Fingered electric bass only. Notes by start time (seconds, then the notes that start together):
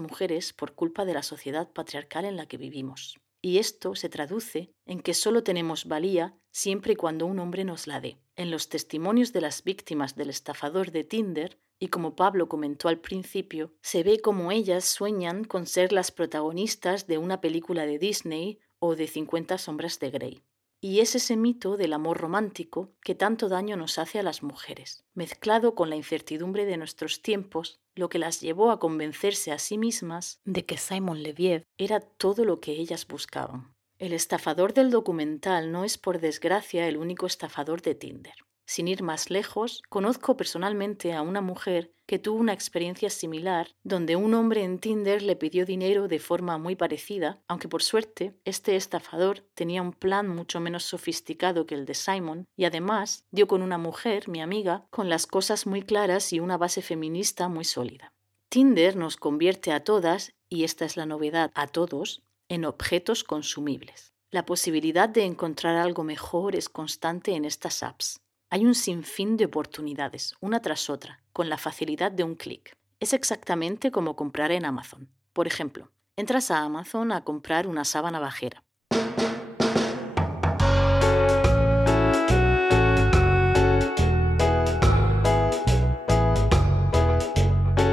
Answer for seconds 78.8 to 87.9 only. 80.60 F#1
81.44 A1
82.30 B1
82.72 A1
82.98 G#1
83.13 F#1
83.56 F#1
83.99 E1
84.83 G#1
85.67 B1
86.10 A1
86.35 G#1
86.52 F#1
86.94 E1
87.36 F#1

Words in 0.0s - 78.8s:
mujeres por culpa de la sociedad patriarcal en la que vivimos. Y esto se traduce en que solo tenemos valía siempre y cuando un hombre nos la dé. En los testimonios de las víctimas del estafador de Tinder y como Pablo comentó al principio, se ve como ellas sueñan con ser las protagonistas de una película de Disney o de 50 sombras de Grey. Y es ese mito del amor romántico que tanto daño nos hace a las mujeres, mezclado con la incertidumbre de nuestros tiempos, lo que las llevó a convencerse a sí mismas de que Simon Leviev era todo lo que ellas buscaban. El estafador del documental no es por desgracia el único estafador de Tinder. Sin ir más lejos, conozco personalmente a una mujer que tuvo una experiencia similar, donde un hombre en Tinder le pidió dinero de forma muy parecida, aunque por suerte este estafador tenía un plan mucho menos sofisticado que el de Simon y además dio con una mujer, mi amiga, con las cosas muy claras y una base feminista muy sólida. Tinder nos convierte a todas, y esta es la novedad, a todos, en objetos consumibles. La posibilidad de encontrar algo mejor es constante en estas apps. Hay un sinfín de oportunidades, una tras otra, con la facilidad de un clic. Es exactamente como comprar en Amazon. Por ejemplo, entras a Amazon a comprar una sábana bajera.